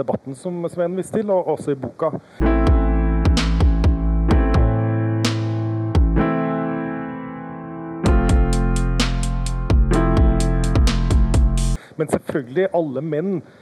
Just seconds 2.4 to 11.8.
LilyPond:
<<
  \new Staff \with { instrumentName = "Grand piano" } { \time 4/4 \key a \minor \tempo 4 = 128 <e a c' e'>1 | <e a c' e'>1 | <e a c' e'>1 | <f a c' f'>1 |
<f a c' e'>1 | }
  \new Staff \with { instrumentName = "808-style bass" } { \clef bass \time 4/4 \key a \minor a,,8 a,,4~ a,,16 a,,8. a,,8 a,,4 | a,,8 a,2. a,,8 | r1 | f,,8 f,,2. f,,8~ |
f,,8 f,,4~ f,,16 f,,8. f,,8 f,,4 | }
  \new DrumStaff \with { instrumentName = "Drums" } \drummode { \time 4/4 r8 bd8 r8. bd16 <hc sn>8 bd8 bd4 | bd8 bd8 r4 <hc sn>4 r8 bd8 | r4 r4 r4 r4 | <hh bd>8 <hh bd>8 hh8 hh8 <hc hh sn>8 hh8 hh8 bd8 |
hh8 bd8 hh8 hh16 bd16 <hc hh sn>8 <hh bd>8 <hh bd>8 hho8 | }
>>